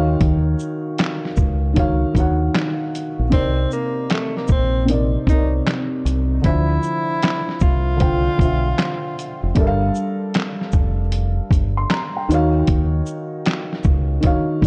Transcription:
0.00 0.15 D#2 medium
0.00 1.26 D#3 loud
0.00 1.27 D#4 medium
0.00 1.28 F#4 medium
0.00 1.28 C#5 medium
0.00 1.29 F5 loud
0.00 3.35 G5 medium
0.21 0.54 D#2 loud
0.21 kick loud
0.21 closed hi-hat medium
0.59 shaker soft
0.98 snare loud
0.98 clap medium
0.98 closed hi-hat medium
1.25 snare soft
1.36 2.04 C#2 loud
1.36 kick medium
1.36 shaker soft
1.74 2.11 D#3 medium
1.74 2.12 D#4 medium
1.74 2.13 F#4 medium
1.74 2.13 C#5 medium
1.74 kick medium
1.74 closed hi-hat medium
1.79 2.14 F5 loud
2.14 2.48 D#2 medium
2.14 3.23 D#3 medium
2.14 3.24 D#4 medium
2.14 3.24 F#4 medium
2.14 kick medium
2.14 closed hi-hat soft
2.14 shaker soft
2.18 3.25 C#5 medium
2.18 3.26 F#5 medium
2.55 snare loud
2.55 clap medium
2.55 closed hi-hat medium
2.95 closed hi-hat soft
2.95 shaker soft
3.19 3.32 A#1 medium
3.30 3.66 C2 loud
3.30 4.75 C3 medium
3.30 4.76 C4 medium
3.30 3.68 C4 medium
3.30 4.76 D#4 medium
3.30 4.77 A#4 medium
3.30 kick loud
3.30 closed hi-hat medium
3.35 4.78 D5 medium
3.71 4.14 A#3 medium
3.71 shaker soft
4.10 4.38 A3 medium
4.10 snare loud
4.10 clap medium
4.10 closed hi-hat medium
4.37 4.49 A#3 medium
4.37 snare soft
4.47 5.16 A#1 medium
4.47 kick medium
4.47 shaker soft
4.52 4.86 C4 medium
4.85 5.23 C3 medium
4.85 5.24 C4 medium
4.85 5.25 D#4 medium
4.85 closed hi-hat medium
4.90 5.25 A#4 medium
4.90 5.26 D5 medium
5.27 5.60 C2 medium
5.27 6.35 C3 medium
5.27 6.36 C4 medium
5.27 5.51 D#4 medium
5.27 6.36 D#4 medium
5.27 6.37 A#4 medium
5.27 kick loud
5.27 closed hi-hat soft
5.27 shaker soft
5.32 5.38 C#5 medium
5.38 6.41 D5 medium
5.67 snare loud
5.67 clap medium
5.67 closed hi-hat medium
6.05 6.38 C2 medium
6.05 closed hi-hat soft
6.05 shaker soft
6.42 6.78 D2 loud
6.42 7.87 D3 medium
6.42 7.88 F3 medium
6.42 7.88 D4 medium
6.42 7.58 E4 loud
6.42 kick loud
6.42 closed hi-hat medium
6.46 7.89 C5 medium
6.46 7.90 E5 medium
6.83 shaker soft
7.23 snare loud
7.23 clap medium
7.23 closed hi-hat medium
7.49 snare soft
7.60 8.28 C2 medium
7.60 9.53 F4 loud
7.60 kick medium
7.60 shaker soft
7.96 8.34 D3 medium
7.96 8.35 D4 medium
7.96 8.36 F4 medium
7.96 closed hi-hat medium
8.00 8.36 C5 medium
8.00 8.37 G5 medium
8.00 kick medium
8.37 8.72 B1 medium
8.37 9.46 D3 medium
8.37 9.47 D4 medium
8.37 9.47 F4 medium
8.37 kick loud
8.41 9.48 C5 medium
8.41 9.49 E5 medium
8.41 closed hi-hat soft
8.41 shaker soft
8.79 snare loud
8.79 clap medium
8.79 closed hi-hat medium
9.19 closed hi-hat medium
9.19 shaker soft
9.43 9.54 F1 medium
9.55 9.89 G1 loud
9.55 10.99 G3 medium
9.55 11.00 D4 medium
9.55 11.01 A4 medium
9.55 kick loud
9.55 closed hi-hat medium
9.59 11.01 A#4 medium
9.59 9.67 E5 medium
9.67 11.05 F5 loud
9.95 shaker soft
10.34 snare loud
10.34 clap medium
10.34 closed hi-hat medium
10.61 snare soft
10.72 11.39 F1 medium
10.72 kick medium
10.72 shaker soft
11.12 closed hi-hat medium
11.51 11.84 G1 medium
11.51 kick medium
11.51 closed hi-hat soft
11.51 shaker soft
11.77 11.90 C6 medium
11.90 12.15 A#5 medium
11.90 snare loud
11.90 clap medium
11.90 closed hi-hat medium
12.16 12.53 G5 medium
12.28 12.62 D#2 medium
12.28 13.73 D#3 medium
12.28 13.73 D#4 medium
12.28 13.74 F#4 medium
12.28 13.74 C#5 medium
12.28 closed hi-hat medium
12.28 shaker soft
12.34 13.75 F5 loud
12.67 13.01 D#2 loud
12.67 kick loud
12.67 closed hi-hat medium
13.06 shaker soft
13.46 snare loud
13.46 clap medium
13.46 closed hi-hat medium
13.73 snare soft
13.84 14.18 C#2 medium
13.84 kick medium
13.84 shaker soft
14.21 14.58 D#3 medium
14.21 14.59 D#4 medium
14.21 14.60 F#4 medium
14.21 kick medium
14.21 closed hi-hat medium
14.25 14.60 C#5 medium
14.25 14.61 F5 loud
14.61 14.66 D#2 medium
14.61 14.66 D#3 medium
14.61 14.66 D#4 medium
14.61 kick loud

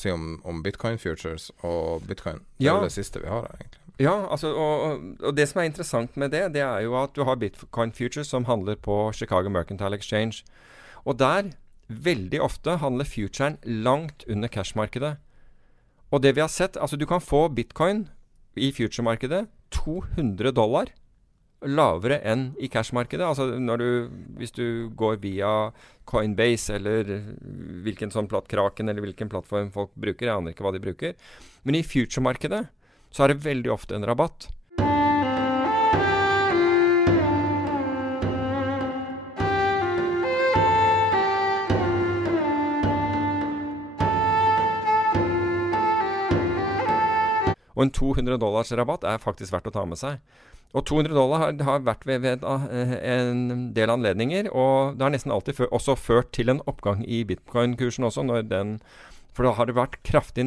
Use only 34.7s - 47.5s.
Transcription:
34.78 35.23 D4 medium
34.78 frame drum medium
35.08 frame drum soft
35.22 35.68 C4 medium
35.37 frame drum medium
35.65 35.96 A4 loud
35.65 frame drum soft
35.93 36.53 G4 loud
35.93 frame drum medium
36.50 37.10 F4 loud
36.50 frame drum medium
36.79 frame drum soft
37.07 37.68 D4 medium
37.07 frame drum medium
37.37 frame drum soft
37.66 38.23 C4 medium
37.66 frame drum medium
37.95 frame drum soft
38.22 39.06 C4 medium
38.22 frame drum medium
38.81 frame drum medium
39.10 frame drum soft
39.38 39.83 G4 loud
39.38 frame drum medium
39.69 frame drum soft
39.82 40.25 F4 medium
39.98 frame drum medium
40.24 40.55 C5 loud
40.24 frame drum soft
40.54 41.15 A4 loud
40.54 frame drum medium
41.12 41.69 G4 loud
41.12 frame drum medium
41.41 frame drum soft
41.69 42.29 F4 medium
41.69 frame drum medium
41.98 frame drum soft
42.26 42.85 D4 medium
42.26 frame drum medium
42.54 frame drum soft
42.83 43.67 D4 medium
42.83 frame drum medium
43.13 frame drum medium
43.41 frame drum medium
43.71 frame drum soft
43.99 44.81 A4 loud
43.99 frame drum medium
44.29 frame drum soft
44.58 frame drum medium
44.85 45.12 A4 medium
44.85 frame drum soft
45.14 45.73 F4 medium
45.14 frame drum medium
45.72 46.02 A4 medium
45.72 frame drum medium
46.01 46.31 G4 medium
46.01 frame drum soft
46.29 46.59 F4 medium
46.29 frame drum medium
46.57 46.82 G4 medium
46.57 frame drum soft
46.81 46.87 C5 medium
46.85 47.42 A4 medium
46.85 frame drum medium
47.17 frame drum soft
47.42 47.54 G4 medium
47.47 frame drum medium

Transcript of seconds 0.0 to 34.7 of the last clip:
si om, om bitcoin futures og bitcoin? Det ja. er det siste vi har egentlig. Ja, altså, og, og, det som er interessant med det, det er jo at du har bitcoin futures som handler på Chicago Mercantile Exchange. Og der, veldig ofte, handler futuren langt under cash-markedet. Og det vi har sett Altså, du kan få bitcoin i future-markedet 200 dollar lavere enn i cash-markedet. Altså du, hvis du går via Coinbase eller hvilken sånn platt Kraken eller hvilken plattform folk bruker. Jeg aner ikke hva de bruker. Men i future-markedet så er det veldig ofte en rabatt.